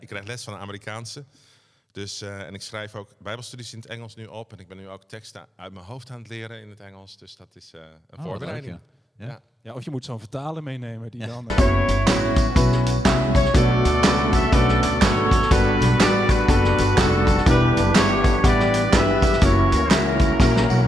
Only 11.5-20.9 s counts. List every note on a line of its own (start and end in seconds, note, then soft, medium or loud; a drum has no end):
11.57 11.84 F#1 loud
11.57 11.95 B3 medium
11.57 11.95 C#4 medium
11.57 11.95 E4 medium
11.57 12.52 E4 medium
11.57 11.95 F#4 medium
11.57 11.96 C#5 medium
11.57 12.04 C#5 medium
11.57 kick loud
11.57 closed hi-hat medium
11.57 tambourine medium
11.88 12.04 G1 medium
11.88 closed hi-hat medium
11.88 tambourine medium
12.06 12.49 A1 medium
12.06 12.44 B3 medium
12.06 13.01 B3 medium
12.06 12.45 C#4 medium
12.06 13.01 C#4 medium
12.06 12.44 E4 medium
12.06 12.45 F#4 medium
12.06 13.04 F#4 medium
12.06 12.45 C#5 medium
12.06 snare loud
12.06 clap medium
12.06 closed hi-hat medium
12.06 tambourine loud
12.36 kick medium
12.36 closed hi-hat medium
12.36 tambourine medium
12.55 12.98 B1 medium
12.55 12.93 B3 medium
12.55 12.94 C#4 medium
12.55 12.94 E4 medium
12.55 12.94 F#4 medium
12.55 12.94 B4 medium
12.55 kick loud
12.55 closed hi-hat medium
12.55 tambourine medium
12.72 snare soft
12.86 closed hi-hat medium
12.86 tambourine medium
13.05 13.47 C2 loud
13.05 13.43 B3 medium
13.05 13.43 C#4 medium
13.05 13.43 E4 medium
13.05 13.43 F#4 medium
13.05 13.43 E5 loud
13.05 kick medium
13.05 snare loud
13.05 clap medium
13.05 closed hi-hat medium
13.05 tambourine medium
13.35 13.54 C#5 loud
13.35 kick loud
13.35 closed hi-hat medium
13.35 tambourine medium
13.45 snare soft
13.54 13.80 B1 medium
13.54 14.29 B2 medium
13.54 15.49 B2 medium
13.54 13.92 A3 medium
13.54 15.49 A3 medium
13.54 13.92 B3 medium
13.54 17.43 B3 medium
13.54 13.92 D4 medium
13.54 13.92 F#4 medium
13.54 14.49 F#4 medium
13.54 17.43 A4 medium
13.54 14.49 A4 medium
13.54 13.92 B4 medium
13.54 14.34 D5 loud
13.54 kick loud
13.54 closed hi-hat medium
13.54 tambourine medium
13.85 14.01 D2 loud
13.85 closed hi-hat medium
13.85 tambourine medium
14.04 14.46 C#2 medium
14.04 14.41 A3 medium
14.04 14.41 C#4 medium
14.04 14.42 D4 medium
14.04 14.42 F#4 medium
14.04 14.42 B4 medium
14.04 snare loud
14.04 clap loud
14.04 closed hi-hat medium
14.04 tambourine loud
14.33 14.52 E5 loud
14.33 kick medium
14.33 closed hi-hat medium
14.33 tambourine medium
14.52 14.78 B1 loud
14.52 14.90 A3 medium
14.52 14.90 C#4 medium
14.52 14.90 D4 medium
14.52 15.01 F#4 medium
14.52 14.90 F#4 medium
14.52 15.01 A4 medium
14.52 14.90 B4 medium
14.52 14.81 D5 loud
14.52 kick loud
14.52 closed hi-hat medium
14.52 tambourine medium
14.68 snare soft
14.82 14.99 D2 medium
14.82 15.00 D5 loud
14.82 closed hi-hat medium
14.82 tambourine medium
15.02 15.43 G#1 medium
15.02 15.39 A3 medium
15.02 15.39 D4 medium
15.02 15.48 F#4 medium
15.02 15.40 F#4 medium
15.02 15.47 A4 medium
15.02 15.40 B4 medium
15.02 15.39 C#5 medium
15.02 15.51 C#5 loud
15.02 kick medium
15.02 snare loud
15.02 clap loud
15.02 closed hi-hat loud
15.02 tambourine medium
15.31 kick loud
15.31 closed hi-hat medium
15.31 tambourine medium
15.42 snare soft
15.50 15.76 G1 medium
15.50 16.26 G2 medium
15.50 17.44 G3 medium
15.50 15.88 G3 medium
15.50 15.58 A#3 medium
15.50 16.29 D4 medium
15.50 15.88 D4 medium
15.50 17.44 F#4 medium
15.50 16.29 F#4 medium
15.50 15.89 F#4 medium
15.50 15.89 A4 medium
15.50 16.00 B4 loud
15.50 kick loud
15.50 closed hi-hat medium
15.50 tambourine medium
15.57 15.91 B3 medium
15.81 15.97 B1 medium
15.81 closed hi-hat medium
15.81 tambourine medium
15.99 16.41 A1 medium
15.99 16.37 G3 medium
15.99 16.37 B3 medium
15.99 16.38 D4 medium
15.99 16.38 F#4 medium
15.99 16.08 A#4 medium
15.99 16.30 D5 loud
15.99 snare loud
15.99 clap medium
15.99 closed hi-hat medium
15.99 tambourine loud
16.07 16.41 B4 medium
16.29 16.98 D4 medium
16.29 16.98 F#4 medium
16.29 16.98 B4 loud
16.29 kick medium
16.29 closed hi-hat medium
16.29 tambourine medium
16.48 16.74 F#1 loud
16.48 16.86 G3 medium
16.48 16.86 B3 medium
16.48 16.86 D4 medium
16.48 16.86 F#4 medium
16.48 16.86 A4 medium
16.48 kick loud
16.48 closed hi-hat medium
16.48 tambourine medium
16.64 snare soft
16.78 16.95 G1 loud
16.78 closed hi-hat medium
16.78 tambourine medium
16.97 17.39 F1 medium
16.97 17.35 G3 medium
16.97 17.35 B3 medium
16.97 17.35 D4 medium
16.97 17.44 D4 medium
16.97 17.35 F#4 medium
16.97 17.44 F#4 medium
16.97 17.35 A4 medium
16.97 17.48 A4 loud
16.97 kick medium
16.97 snare loud
16.97 clap medium
16.97 closed hi-hat loud
16.97 tambourine medium
17.27 kick loud
17.27 closed hi-hat medium
17.27 tambourine medium
17.37 snare soft
17.46 17.72 E1 loud
17.46 18.21 E3 medium
17.46 20.87 E3 medium
17.46 17.84 G3 medium
17.46 17.84 B3 medium
17.46 19.40 B3 medium
17.46 17.84 D4 medium
17.46 19.41 D4 medium
17.46 18.41 D4 medium
17.46 17.84 E4 medium
17.46 19.40 G4 medium
17.46 17.95 G4 medium
17.46 17.54 A#4 medium
17.46 17.93 B4 loud
17.46 kick loud
17.46 closed hi-hat medium
17.46 tambourine medium
17.52 17.87 B4 medium
17.76 17.93 F#1 medium
17.76 closed hi-hat medium
17.76 tambourine medium
17.95 18.37 G1 medium
17.95 18.33 G3 medium
17.95 18.33 B3 medium
17.95 18.33 D4 medium
17.95 18.33 E4 medium
17.95 18.45 G4 medium
17.95 18.33 B4 medium
17.95 18.42 C#5 loud
17.95 snare loud
17.95 clap loud
17.95 closed hi-hat medium
17.95 tambourine loud
18.24 kick loud
18.24 closed hi-hat medium
18.24 tambourine medium
18.43 18.86 A1 loud
18.43 18.81 G3 medium
18.43 18.82 B3 medium
18.43 18.82 D4 medium
18.43 18.82 E4 medium
18.43 18.93 G4 medium
18.43 18.94 B4 medium
18.43 18.82 F#5 medium
18.43 kick loud
18.43 closed hi-hat medium
18.43 tambourine medium
18.47 18.95 D5 loud
18.60 snare soft
18.74 closed hi-hat medium
18.74 tambourine medium
18.93 19.35 G1 medium
18.93 19.00 F#3 medium
18.93 19.31 B3 medium
18.93 19.31 D4 medium
18.93 19.31 E4 medium
18.93 19.39 G4 medium
18.93 19.31 B4 medium
18.93 19.40 B4 medium
18.93 19.43 E5 loud
18.93 kick medium
18.93 snare loud
18.93 clap medium
18.93 closed hi-hat loud
18.93 tambourine medium
18.99 19.34 G3 medium
19.22 kick loud
19.22 closed hi-hat medium
19.22 tambourine medium
19.33 snare soft
19.41 19.67 F#1 loud
19.41 19.49 A3 medium
19.41 20.87 A#3 medium
19.41 20.87 C#4 medium
19.41 19.80 C#4 medium
19.41 19.90 E4 medium
19.41 19.80 E4 medium
19.41 20.87 F#4 medium
19.41 19.80 F#4 medium
19.41 19.91 A#4 medium
19.41 19.91 C#5 loud
19.41 19.80 C#5 medium
19.41 kick loud
19.41 closed hi-hat medium
19.41 tambourine medium
19.48 19.82 A#3 medium
19.72 19.88 D2 medium
19.72 closed hi-hat medium
19.72 tambourine medium
19.91 20.33 C#2 loud
19.91 20.29 A#3 medium
19.91 20.29 C#4 medium
19.91 20.87 C#4 medium
19.91 20.87 E4 medium
19.91 20.29 E4 medium
19.91 20.29 F#4 medium
19.91 20.87 A#4 medium
19.91 20.29 E5 medium
19.91 snare loud
19.91 clap loud
19.91 closed hi-hat medium
19.91 tambourine loud
20.19 kick medium
20.19 closed hi-hat medium
20.19 tambourine medium
20.40 20.65 A#1 medium
20.40 20.78 A#3 medium
20.40 20.78 C#4 medium
20.40 20.78 E4 medium
20.40 20.78 F#4 medium
20.40 20.78 A#4 medium
20.40 kick loud
20.40 snare medium
20.40 tambourine medium
20.56 snare medium
20.70 20.86 B1 medium
20.70 20.87 F#5 medium
20.70 tambourine medium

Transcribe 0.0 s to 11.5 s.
ik krijg les van een Amerikaanse. Dus, eh, en ik schrijf ook bijbelstudies in het Engels nu op. En ik ben nu ook teksten uit mijn hoofd aan het leren in het Engels. Dus dat is eh, een wat voorbereiding. leuk, ja. Ja. Ja. ja, of je moet zo'n vertaler meenemen die dan...